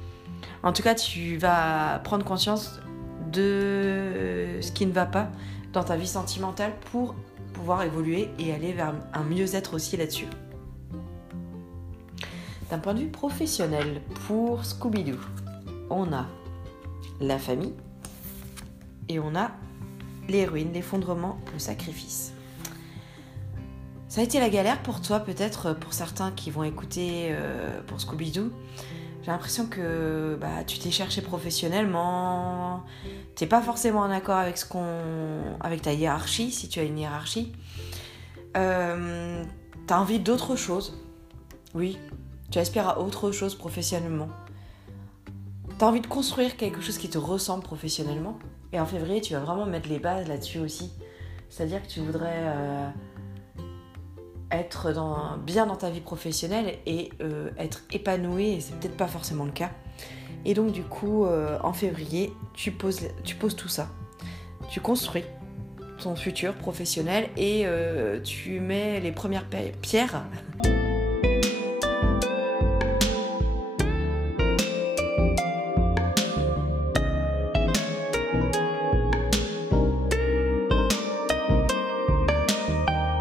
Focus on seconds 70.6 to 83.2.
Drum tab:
HH |x---x-x-x---x---|x---x-x-x---x---|x---x-x-x---x---|x---x-x-x---x---|
SD |----o------ro---|----o------ro---|----o------ro---|----o------ro---|
BD |o--o---o--o---o-|o--o---o--o-----|o--o------o---o-|---o---o--o-----|